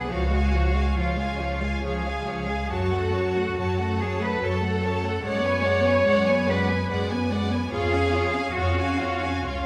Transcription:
Already playing: B3 G#4 B4 F#5
0.09 C#2 F3 F#4 C#5 F5
0.32 G#3 F5 G#5
0.53 F3 C#5 F5
0.75 G#3 F5 G#5
0.97 C#2 F3 F4 C#5 F5
1.18 G#3 F5 G#5
1.38 F3 C#5
1.45 F5
1.60 G#3 F5
1.65 G#5
1.84 C#2 F3 G#4 C#5 F5
2.05 G#3 F5 G#5
2.27 F3 C#5 F5
2.47 G#3 F5 G#5
2.71 F#2 F#3 F#4 C#5 A5
2.92 A3 A4 F#5
3.13 F#3 C#5 A5
3.35 A3 A4 F#5
3.57 F#2 F#3 C#5 A5
3.78 A3 A4 F#5
3.99 F#3 G#4 C#5 A5
4.20 A3 A4 B4 F#5
4.42 F#2 F#3 A4 C#5 A5
4.61 A3 F#5
4.66 A4
4.80 F#3 C#5 A5
5.01 A3 F#5
5.06 A4
5.22 F#2 G#3 C#5 D5 F#5
5.43 B3 B4 G#5
5.63 G#3 D5 F#5
5.84 B3 B4 G#5
6.06 F#2 G#3 D5 F#5
6.26 B3 B4 G#5
6.47 G#3 B4 D5 F#5
6.68 B3 B4 G#5
6.90 F#2 G#3 D5 F#5
7.11 B3 B4 G#5
7.31 G#3 D5 F#5
7.51 B3 B4 G#5
7.69 F2 F4 G#4 C#5 F5
7.91 C#4 F5 G#5
8.12 F4 C#5 F5
8.31 C#4 F5 G#5
8.55 F2 F4 F#4 C#5 F5
8.78 C#4 F5 G#5
9.00 F4 C#5 F5
9.22 C#4 F5 G#5
9.44 C#2 C#4 F4 C#5 F5

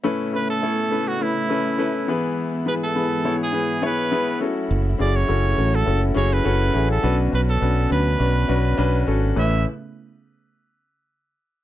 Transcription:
0.04 A2 C#3 A3 B3 C#4 E4 A4 B4
0.33 C#4 E4 A4 B4
0.50 A4
0.62 C#4 E4 A4 C#5
0.91 C#4 E4 A4 B4
1.08 F#4
1.20 C#4 E4 A4 B4
1.49 C#4 E4 A4 B4
1.78 C#4 E4 A4 B4
2.08 G#2 E3 B3 E4 G#4 B4
2.66 B3 E4 G#4 B4
2.83 A4
2.96 B3 E4 G#4 B4
3.25 B3 E4 G#4 C#5
3.43 G#4
3.53 B3 E4 G#4 B4
3.82 B3 E4 G#4 C#5
3.86 B4
4.12 B3 E4 G#4 B4
4.40 F#3 A3 C#4 E4 F#4 A4
4.71 F#1
4.98 F#1 C#4 E4 F#4 G#4 D5
5.16 C#5
5.28 F#1 C#4 E4 F#4 A4
5.57 A1 C#4 E4 F#4 A4
5.75 A4
5.86 F#1 C#4 E4 F#4 A4
6.14 F#1 C#4 E4 F#4 G#4 C#5
6.33 B4
6.45 F#1 C#4 E4 F#4 A4
6.74 A1 C#4 E4 F#4 G#4
6.91 A4
7.03 B1 B2 B3 C#4 D4 F#4 B4
7.32 B1 C#4 D4 F#4 B4
7.50 A4
7.61 B1 C#4 D4 F#4 B4
7.90 D2 C#4 D4 F#4 B4
8.19 B1 C#4 D4 F#4 B4
8.48 B1 C#4 D4 F#4 B4
8.77 B1 C#4 D4 F#4 B4
9.07 G#1 C#4 D4 F#4 A4
9.36 A1 C#3 A3 B3 C#4 E4 A4 B4 E5

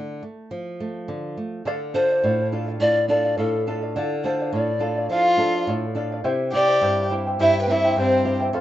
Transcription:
Already playing: D3
0.23 A3
0.51 F3
0.80 A3
1.08 D3
1.37 A3
1.65 D3 A4 D5 F5
1.94 D4 F4 A4 C5 D5 F5
2.10 D5 F5
2.24 A2 A4 D5 F5
2.52 D4 F4 A4 D5 F5
2.68 D5 F5
2.80 A2 A4 D5 F5
3.08 D4 F4 A4 D5
3.12 F5
3.25 D5 F5
3.38 A2 A4 D5 F5
3.67 D4 F4 A4 D5 F5
3.82 D5 F5
3.96 D3 A4 D5 F5
4.24 D4 F4 A4 C5 D5 F5
4.40 D5 F5
4.53 A2 A4 D5 F5
4.79 D4 F4 A4 D5 F5
4.97 D5 F5
5.09 F3 F4 A4 D5 F5
5.37 D4 F4 A4 D5 F5
5.54 D5 F5
5.67 A2 A4 D5 F5
5.95 D4 F4 A4 D5 F5
6.12 D5 F5
6.24 C3 E4 G4 C5 E5 G5
6.53 C4 E4 G4 C5 D5 E5 G5
6.68 E4 C5 G5
6.81 G2 E4 G4 C5 E5 G5
7.10 C4 E4 G4 C5 E5 G5
7.27 E4 C5 G5
7.39 G2 E4 G4 C5 E5 G5
7.62 B4 G5
7.67 C4 E4 G4 C5 E5 G5
7.72 E4
7.85 E4 C5 G5
7.96 G2 E4 G4 C5 E5 G5
8.01 C4
8.25 C4 E4 G4 C5 E5 G5
8.40 E4 C5 G5
8.53 F2 A4 C5 F5

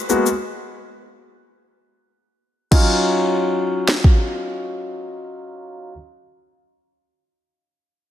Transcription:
0.09 G#3 A#3 B3 F#4, shaker
0.26 shaker
2.71 F#3 C#4 D#4 F4, kick, crash
3.88 snare
4.04 kick

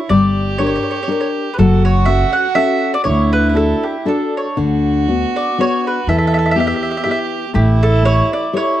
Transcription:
Already playing: E4
0.09 G1 G3 G4 D5
0.58 D4 G4 A#4 C#5
0.66 C#5
0.76 C#5
0.83 C#5
0.91 C#5
0.96 C#5
1.03 C#5
1.08 D4 G4 A#4
1.12 C#5
1.21 C#5
1.54 B4
1.58 F#1 F#3 F#4 A4
1.85 C#5
2.05 C#4 F#4 A4 E5
2.33 F#5
2.55 C#4 F#4 A4 E5
2.94 D5
3.04 D2 D3 E4 C#5
3.33 B4
3.49 B4
3.54 D4 F#4 A4
3.83 G4
4.05 D4 F#4 A4
4.37 C#5
4.57 D2 D3 F#4
5.08 B3 D4 F#4
5.36 D5
5.58 B3 D4 F#4 C#5
5.87 B4
6.07 E2 E3 A4 E5
6.18 E5
6.27 E5
6.34 E5
6.39 E5
6.46 E5
6.51 E5
6.56 B3 E4 G4
6.60 E5
6.67 E5
6.76 E5
6.83 E5
6.91 E5
6.97 E5
7.04 B3 E4 G4 E5
7.11 E5
7.54 A1 A3 E4 G4
7.83 A4
8.04 G4 A4 C#5
8.33 D5
8.53 E4 G4 A4 C#5

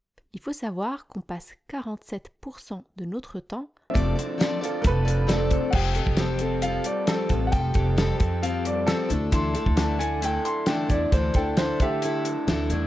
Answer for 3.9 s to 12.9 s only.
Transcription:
Already playing: D3 C4 F4 A4
3.94 F1 F3 A3 C4 A4 D5, kick, closed hi-hat
4.16 D3 C4 A4 D5, closed hi-hat
4.38 D3 F3 A3 C4 A4 D5, snare, closed hi-hat
4.61 C4 F4 A4 D5, closed hi-hat
4.81 F1 A3 C4 A4 A#4 D5, kick, closed hi-hat
4.87 B4
5.05 C4 F4 A4 D5, closed hi-hat
5.27 F3 A3 C4 A4 D5, snare, closed hi-hat
5.31 C4 A4
5.51 D3, kick, closed hi-hat
5.71 F1 F3 G3 F#5, kick, crash
5.75 C4 G4 A4 G5
5.95 G4 A4, closed hi-hat
5.99 C4
6.06 F1, kick
6.17 F3 G3 C4 G4 A4, snare, closed hi-hat
6.39 C4 G4 A4, closed hi-hat
6.62 G3 C4 F4 G4 A4 F5, closed hi-hat
6.84 G3 D5, closed hi-hat
7.07 F3 G3 C4 G4 A4, snare, closed hi-hat
7.29 A1 C4 F4 G4 A4, kick, closed hi-hat
7.47 F#5
7.52 F1 F3 G3 C4 G4 A4 G5, kick, closed hi-hat
7.74 F1 C4 G4 A4, kick, closed hi-hat
7.97 F3 G3 C4 G4 A4, snare, closed hi-hat
8.18 F2 C4 G4 A4, kick, closed hi-hat
8.42 G3 C4 F4 G4 A4 F5, closed hi-hat
8.65 G3 D5, closed hi-hat
8.87 F3 G3 C4 G4 A4, snare, closed hi-hat
9.09 D2 D3 A3 D4 E4 A4, closed hi-hat
9.31 D3 E3 A3 D4 E4 A4 C6, kick, closed hi-hat
9.55 A3 D4 E4 A4, closed hi-hat
9.66 D2, kick
9.77 D3 E3 A3 D4 E4 A4 A5, snare, closed hi-hat
9.98 A3 D4 E4 A4 G#5, closed hi-hat
10.22 A3 D4 E4 A4 G5, closed hi-hat
10.44 D3 C6, closed hi-hat
10.66 D3 E3 A3 D4 E4 A4 G5, snare, closed hi-hat
10.89 E2 D4 E4 A4 D5, kick, closed hi-hat
10.93 A3
11.12 D2 D3 E3 A3 D4 E4 A4 C5, kick, closed hi-hat
11.34 D2 E4 A4 G5, kick, closed hi-hat
11.38 A3 D4
11.57 D3 E3 A3 D4 E4 A4 C5, snare, closed hi-hat
11.80 D3 A3 D4 E4 G4 A4 E5, kick, closed hi-hat
12.02 A3 D4 E4 A4, closed hi-hat
12.25 D3, closed hi-hat
12.47 D2 D3 E3 A3 D4 E4 A4, snare, closed hi-hat
12.70 E2 A3 D4 E4 A4, closed hi-hat

